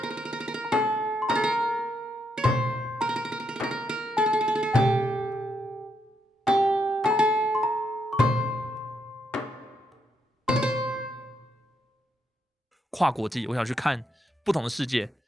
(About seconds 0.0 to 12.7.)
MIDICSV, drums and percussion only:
0, 0, Header, 1, 3, 480
1, 0, Start_track
1, 0, Tempo, 1149425
1, 1981, Time_signature, 10, 3, 24, 8
1, 5308, End_track
2, 0, Start_track
2, 0, Title_t, "Darbuka"
2, 302, Note_on_c, 9, 63, 63
2, 343, Note_off_c, 9, 63, 0
2, 542, Note_on_c, 9, 63, 61
2, 584, Note_off_c, 9, 63, 0
2, 1023, Note_on_c, 9, 64, 80
2, 1064, Note_off_c, 9, 64, 0
2, 1503, Note_on_c, 9, 63, 61
2, 1545, Note_off_c, 9, 63, 0
2, 1981, Note_on_c, 9, 64, 87
2, 2023, Note_off_c, 9, 64, 0
2, 2222, Note_on_c, 9, 62, 27
2, 2264, Note_off_c, 9, 62, 0
2, 2702, Note_on_c, 9, 63, 59
2, 2743, Note_off_c, 9, 63, 0
2, 2940, Note_on_c, 9, 63, 60
2, 2982, Note_off_c, 9, 63, 0
2, 3181, Note_on_c, 9, 62, 25
2, 3223, Note_off_c, 9, 62, 0
2, 3420, Note_on_c, 9, 64, 86
2, 3462, Note_off_c, 9, 64, 0
2, 3662, Note_on_c, 9, 62, 30
2, 3704, Note_off_c, 9, 62, 0
2, 3903, Note_on_c, 9, 63, 69
2, 3945, Note_off_c, 9, 63, 0
2, 4142, Note_on_c, 9, 62, 26
2, 4184, Note_off_c, 9, 62, 0
2, 4381, Note_on_c, 9, 64, 77
2, 4423, Note_off_c, 9, 64, 0
2, 5308, End_track
3, 0, Start_track
3, 0, Title_t, "Frame drum"
3, 303, Note_on_c, 9, 64, 69
3, 345, Note_off_c, 9, 64, 0
3, 545, Note_on_c, 9, 64, 67
3, 586, Note_off_c, 9, 64, 0
3, 1024, Note_on_c, 9, 64, 75
3, 1066, Note_off_c, 9, 64, 0
3, 1506, Note_on_c, 9, 64, 68
3, 1548, Note_off_c, 9, 64, 0
3, 1985, Note_on_c, 9, 64, 89
3, 2027, Note_off_c, 9, 64, 0
3, 2705, Note_on_c, 9, 64, 65
3, 2747, Note_off_c, 9, 64, 0
3, 2942, Note_on_c, 9, 64, 57
3, 2984, Note_off_c, 9, 64, 0
3, 3421, Note_on_c, 9, 64, 81
3, 3462, Note_off_c, 9, 64, 0
3, 3900, Note_on_c, 9, 64, 67
3, 3942, Note_off_c, 9, 64, 0
3, 4380, Note_on_c, 9, 64, 74
3, 4422, Note_off_c, 9, 64, 0
3, 5308, End_track
0, 0, End_of_file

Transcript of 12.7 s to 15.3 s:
跨国际，我想去看不同的世界，